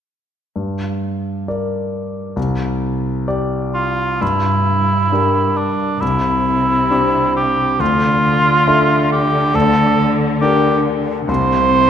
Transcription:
0.56 G2
1.48 A#4 D5
2.36 C2
3.28 G4 D5
3.74 F4
4.20 G2 E4
5.12 D4 G4 A#4
5.57 D4
6.00 C2 C3 E4
6.91 D4 G4 C5
7.37 G4
7.79 D2 D3 F4
8.67 D4 A4 E5
9.12 G4
9.54 D2 A4
10.41 D4 G4 A#4
11.28 C2 C3 C5

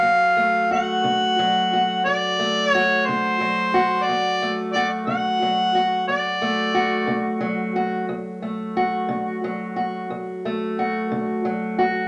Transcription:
Already playing: F#3 A3 F#4 F5
0.03 D2
0.37 A3
0.71 F#4 F#5
1.04 D3
1.39 F#3
1.73 F#4
2.05 D2 D5
2.39 A3
2.70 C#5
2.75 F#4
3.06 D3 C5
3.41 F#3
3.74 F#4
4.03 D5
4.09 D2
4.42 A3
4.73 F#4 D5
5.07 D3 F#5
5.42 F#3
5.75 F#4
6.08 D2 D5
6.42 A3
6.75 F#4
7.07 D3
7.41 F#3
7.76 F#4
8.09 D2
8.42 A3
8.77 F#4
9.09 D3
9.44 F#3
9.76 F#4
10.10 D2
10.45 A3
10.79 F#4
11.12 D3
11.45 F#3
11.79 F#4

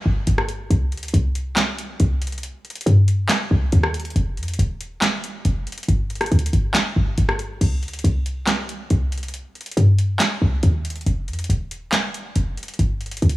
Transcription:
0.06 G1
0.27 G1, closed hi-hat
0.38 cross-stick
0.49 closed hi-hat
0.70 C2, closed hi-hat
0.92 D2, closed hi-hat
0.97 closed hi-hat
1.03 closed hi-hat
1.08 closed hi-hat
1.14 C2, closed hi-hat
1.35 closed hi-hat
1.56 snare, clap, closed hi-hat
1.78 closed hi-hat
2.00 C2, closed hi-hat
2.22 closed hi-hat
2.27 closed hi-hat
2.32 closed hi-hat
2.38 closed hi-hat
2.43 closed hi-hat
2.65 closed hi-hat
2.70 closed hi-hat
2.76 closed hi-hat
2.81 closed hi-hat
2.86 G2, closed hi-hat
3.08 closed hi-hat
3.29 snare, clap, closed hi-hat
3.51 C2
3.72 D#2, closed hi-hat
3.83 cross-stick
3.94 closed hi-hat
4.00 closed hi-hat
4.05 closed hi-hat
4.10 closed hi-hat
4.16 F1, closed hi-hat
4.37 F2, closed hi-hat
4.43 closed hi-hat
4.48 closed hi-hat
4.54 closed hi-hat
4.59 D#1, closed hi-hat
4.81 closed hi-hat
5.02 snare, clap, closed hi-hat
5.24 closed hi-hat
5.45 F1, closed hi-hat
5.67 closed hi-hat
5.72 closed hi-hat
5.78 closed hi-hat
5.83 closed hi-hat
5.88 G1, closed hi-hat
6.10 closed hi-hat
6.15 closed hi-hat
6.21 cross-stick, closed hi-hat
6.26 closed hi-hat
6.32 D2, closed hi-hat
6.39 closed hi-hat
6.46 closed hi-hat
6.53 G1, closed hi-hat
6.74 snare, clap, closed hi-hat
6.96 G1
7.18 G1, closed hi-hat
7.29 cross-stick
7.39 closed hi-hat
7.61 C2, closed hi-hat, crash
7.83 D2, closed hi-hat
7.88 closed hi-hat
7.93 closed hi-hat
7.99 closed hi-hat
8.04 C2, closed hi-hat
8.26 closed hi-hat
8.47 snare, clap, closed hi-hat
8.69 closed hi-hat
8.90 C2, closed hi-hat
9.12 closed hi-hat
9.18 closed hi-hat
9.23 closed hi-hat
9.28 closed hi-hat
9.34 closed hi-hat
9.55 closed hi-hat
9.61 closed hi-hat
9.66 closed hi-hat
9.72 closed hi-hat
9.77 G2, closed hi-hat
9.99 closed hi-hat
10.20 snare, clap, closed hi-hat
10.42 C2
10.63 D#2, closed hi-hat
10.85 closed hi-hat
10.90 closed hi-hat
10.96 closed hi-hat
11.01 closed hi-hat
11.06 F1, closed hi-hat
11.28 F2, closed hi-hat
11.33 closed hi-hat
11.39 closed hi-hat
11.44 closed hi-hat
11.50 D#1, closed hi-hat
11.71 closed hi-hat
11.92 snare, clap, closed hi-hat
12.14 closed hi-hat
12.36 F1, closed hi-hat
12.57 closed hi-hat
12.63 closed hi-hat
12.68 closed hi-hat
12.74 closed hi-hat
12.79 G1, closed hi-hat
13.01 closed hi-hat
13.06 closed hi-hat
13.11 closed hi-hat
13.17 closed hi-hat
13.22 D2, closed hi-hat
13.29 closed hi-hat

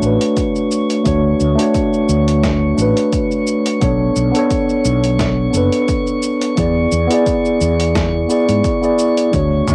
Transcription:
Already playing: F#4 C#5 C#6
0.00 A1 A3 D4 F#4, cabasa
0.06 B4
0.21 closed hi-hat, cabasa
0.37 kick, closed hi-hat, cabasa
0.56 cabasa
0.71 cabasa
0.90 closed hi-hat, cabasa
1.04 D2 A3 D4 F#4 C#5, kick, closed hi-hat, cabasa
1.40 D2, cabasa
1.55 A3 D4, closed hi-hat, cabasa
1.60 F#4 C#5
1.74 kick, closed hi-hat, cabasa
1.93 cabasa
2.09 D2, cabasa
2.28 closed hi-hat, cabasa
2.44 kick, snare, closed hi-hat, cabasa
2.75 A1 A3 D4, cabasa
2.79 F#4 B4
2.97 closed hi-hat, cabasa
3.13 kick, closed hi-hat, cabasa
3.31 cabasa
3.47 cabasa
3.66 closed hi-hat, cabasa
3.80 B1 B3 D4 A4 C#5, kick, closed hi-hat, cabasa
4.16 B1, cabasa
4.32 B3 D4, closed hi-hat, cabasa
4.36 A4 C#5
4.50 kick, closed hi-hat, cabasa
4.69 cabasa
4.85 B1, cabasa
5.04 closed hi-hat, cabasa
5.19 kick, snare, closed hi-hat, cabasa
5.50 F#1 B3 D4, cabasa
5.55 A4 B4
5.72 closed hi-hat, cabasa
5.88 kick, closed hi-hat, cabasa
6.07 cabasa
6.22 cabasa
6.41 closed hi-hat, cabasa
6.56 E2 B3 E4 G#4 D5, kick, closed hi-hat, cabasa
6.92 E2, cabasa
7.07 B3 E4, closed hi-hat, cabasa
7.12 G#4 D5
7.26 kick, closed hi-hat, cabasa
7.45 cabasa
7.61 E2, cabasa
7.80 closed hi-hat, cabasa
7.95 kick, snare, closed hi-hat, cabasa
8.28 B3 E4 G#4 D5, cabasa
8.49 G#2, closed hi-hat, cabasa
8.64 kick, closed hi-hat, cabasa
8.81 B3 E4 G#4 D5, cabasa
8.99 cabasa
9.17 closed hi-hat, cabasa
9.32 D2 A3 D4 F#4 C#5, kick, closed hi-hat, cabasa
9.68 D2, mid tom, cabasa

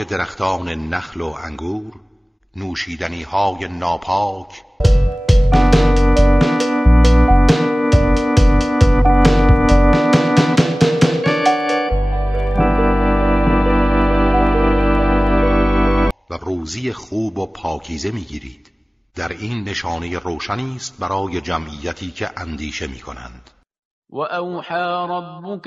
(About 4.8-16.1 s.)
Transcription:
4.84 F#1 B4, kick, closed hi-hat
5.28 F#1 B4, kick, closed hi-hat
5.52 D4 F#5, snare
5.56 B3
5.73 A#4, snare, closed hi-hat
5.96 closed hi-hat
6.16 F#1 D5, closed hi-hat
6.41 snare
6.60 B4, closed hi-hat
6.85 A#1
7.04 B4, closed hi-hat
7.28 F#1 F#5
7.48 A#4, snare, closed hi-hat
7.92 F#1 D5, kick, closed hi-hat
8.17 closed hi-hat
8.36 F#1 B4, kick, closed hi-hat
8.61 closed hi-hat
8.81 F#1 B4, kick, closed hi-hat
9.05 D4 F#5
9.10 B3
9.25 A#4, snare, closed hi-hat
9.49 kick
9.69 F#1 D5, closed hi-hat
9.93 snare
10.13 B4, snare, closed hi-hat
10.37 snare, closed hi-hat
10.57 B4, snare, closed hi-hat
10.81 A#4, snare, closed hi-hat
11.01 B4, snare, closed hi-hat
11.24 D4 C#5, snare
11.28 D5
11.46 F#5, closed hi-hat
11.69 B4, closed hi-hat
11.88 G1 B3 E4 G4 B4 D5, closed hi-hat
12.34 B4, closed hi-hat
12.55 G3 D4 F#5, snare
12.60 B3 E4
12.78 A#4, closed hi-hat
13.22 D5, closed hi-hat
13.46 snare
13.66 B4, closed hi-hat
14.10 B4, closed hi-hat
14.34 F#5
14.54 A#4, closed hi-hat
14.98 D5, closed hi-hat
15.43 B4 C#6, closed hi-hat
15.87 B4
16.07 G3

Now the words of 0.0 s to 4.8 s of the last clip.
درختان نخل و انگور نوشیدنی های ناپاک